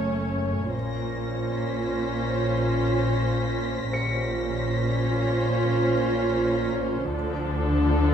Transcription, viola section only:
0.00 0.69 A3 soft
0.00 0.70 C#4 soft
0.74 3.90 C#4 soft
0.74 3.90 F4 soft
3.93 7.09 C#4 soft
3.93 7.09 F4 soft
7.13 8.14 F3 soft
7.13 8.14 D4 soft

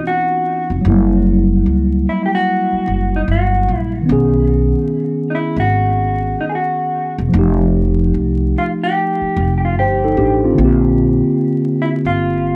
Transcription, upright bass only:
0.70 0.84 F1 medium
0.85 1.62 F#1 loud
1.66 2.04 C#2 medium
2.73 muted upright bass stroke soft
2.88 3.26 F#1 medium
3.28 3.66 G1 medium
3.68 4.07 A#1 medium
4.09 4.72 B1 medium
5.56 6.33 G#1 medium
7.18 7.33 E1 medium
7.34 8.11 F1 loud
8.14 8.53 C2 medium
9.22 muted upright bass stroke soft
9.37 9.77 F1 medium
9.77 10.15 G1 medium
10.17 10.55 A1 medium
10.58 11.21 A#1 medium
12.05 12.55 G1 medium

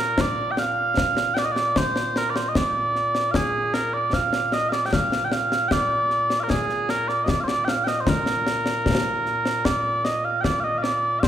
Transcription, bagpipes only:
0.00 11.27 A#2 medium
0.00 0.21 A#4 medium
0.21 0.51 D5 loud
0.51 0.59 G5 medium
0.59 1.34 F5 loud
1.34 1.45 D5 loud
1.34 1.38 G5 loud
1.45 1.51 D#5 medium
1.51 1.78 D5 loud
1.78 2.17 C5 loud
2.17 2.30 A#4 medium
2.30 2.36 D5 medium
2.36 2.49 C5 medium
2.49 2.56 D#5 medium
2.56 3.31 D5 loud
3.31 3.35 F5 medium
3.35 3.74 G#4 medium
3.74 3.94 A#4 medium
3.94 4.14 D5 medium
4.14 4.53 F5 loud
4.53 4.69 D#5 loud
4.69 4.86 D5 medium
4.69 4.73 F5 medium
4.86 4.93 G5 medium
4.93 5.25 F5 loud
5.25 5.32 G5 medium
5.32 5.68 F5 loud
5.68 6.40 D5 loud
5.68 5.72 G5 loud
6.40 6.50 A#4 medium
6.40 6.43 F5 medium
6.50 6.90 G#4 medium
6.90 7.08 A#4 medium
7.08 7.24 D5 medium
7.24 7.29 D#5 medium
7.29 7.40 D5 medium
7.40 7.48 C5 medium
7.40 7.44 F5 medium
7.48 7.65 D5 loud
7.65 7.69 G5 medium
7.69 7.84 F5 medium
7.84 8.01 D#5 medium
7.84 7.88 G5 medium
8.01 8.09 C5 soft
8.09 9.65 A#4 medium
9.65 10.04 D5 medium
10.04 10.25 D#5 medium
10.25 10.41 F5 medium
10.41 10.60 D5 medium
10.41 10.44 G5 medium
10.60 10.78 D#5 medium
10.60 10.64 F5 medium
10.78 10.82 F5 medium
10.82 11.19 D5 medium
11.19 11.27 C5 medium
11.19 11.23 F5 medium

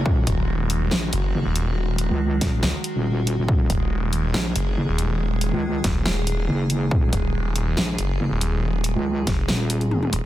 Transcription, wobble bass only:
0.06 0.25 D#1 loud
0.91 1.11 A#1 loud
1.34 1.44 F#1 loud
2.10 2.40 C#2 loud
2.41 2.61 D#1 loud
2.95 3.36 D#1 loud
3.38 3.47 D#1 loud
3.48 3.68 D#1 loud
4.34 4.54 A#1 loud
4.77 4.86 F#1 loud
5.53 5.83 C#2 loud
6.48 6.90 F#1 loud
6.91 7.11 D#1 loud
7.77 7.97 A#1 loud
8.20 8.29 F#1 loud
8.95 9.25 C#2 medium
9.48 10.11 D#1 loud

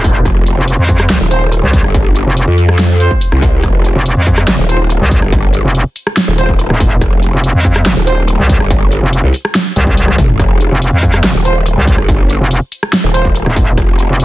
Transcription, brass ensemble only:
1.31 1.42 C4 medium
1.31 1.42 F4 medium
1.31 1.42 C5 loud
3.00 3.11 C4 medium
3.00 3.11 F4 medium
3.00 3.11 C5 loud
4.69 4.80 C4 medium
4.69 4.80 F4 medium
4.69 4.80 C5 loud
6.38 6.49 C4 medium
6.38 6.49 F4 medium
6.38 6.49 C5 loud
8.07 8.18 C4 medium
8.07 8.18 F4 medium
8.07 8.18 C5 loud
11.45 11.56 C4 medium
11.45 11.56 F4 medium
11.45 11.56 C5 loud
13.14 13.25 C4 medium
13.14 13.25 F4 medium
13.14 13.25 C5 loud

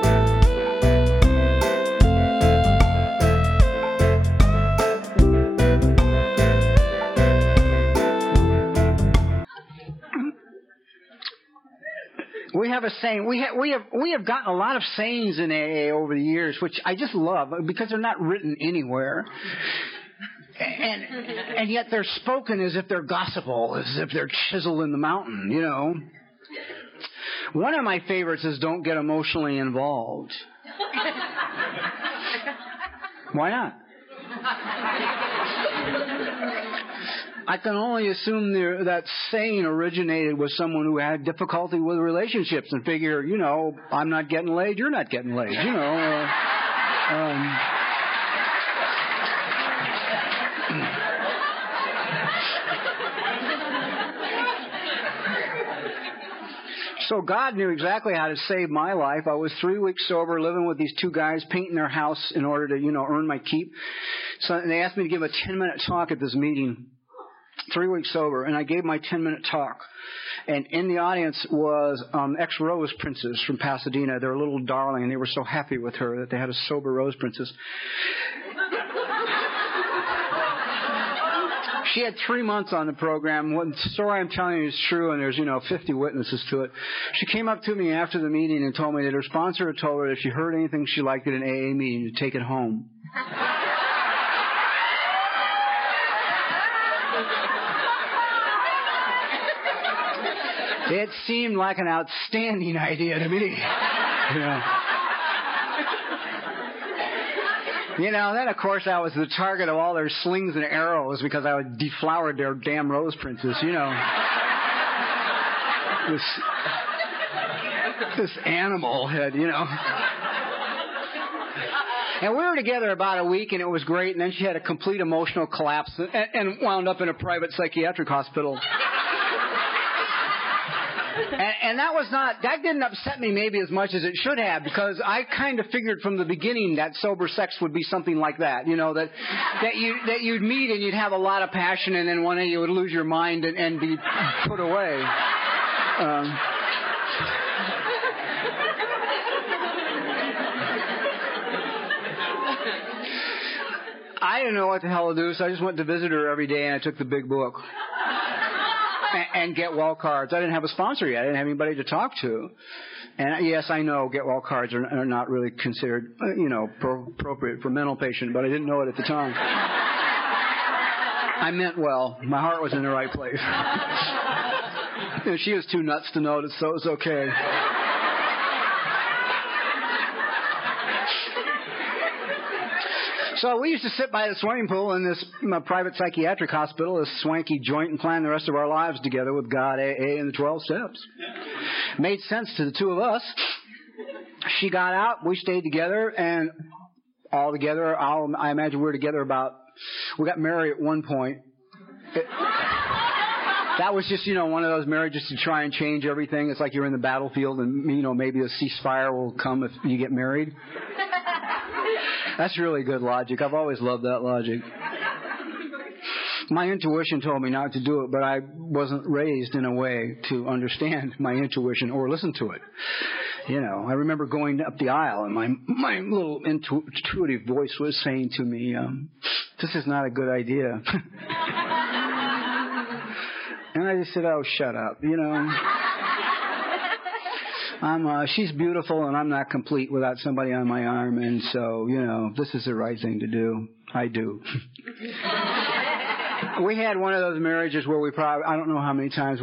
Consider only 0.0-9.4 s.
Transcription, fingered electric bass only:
0.04 0.40 A1 medium
0.83 1.19 B1 medium
1.23 1.59 C2 medium
2.02 2.23 F1 loud
2.42 2.63 E1 medium
2.66 2.80 G1 medium
2.81 3.03 F1 medium
3.21 3.57 E1 medium
4.00 4.36 F1 loud
4.41 4.76 G1 medium
5.20 5.41 C2 loud
5.60 5.81 B1 medium
5.83 5.97 C2 medium
5.98 6.20 B1 medium
6.39 6.74 A1 medium
7.18 7.54 B1 medium
7.58 7.93 C2 medium
8.36 8.58 F1 loud
8.77 8.97 E1 medium
9.00 9.14 G1 medium
9.15 9.36 F1 medium

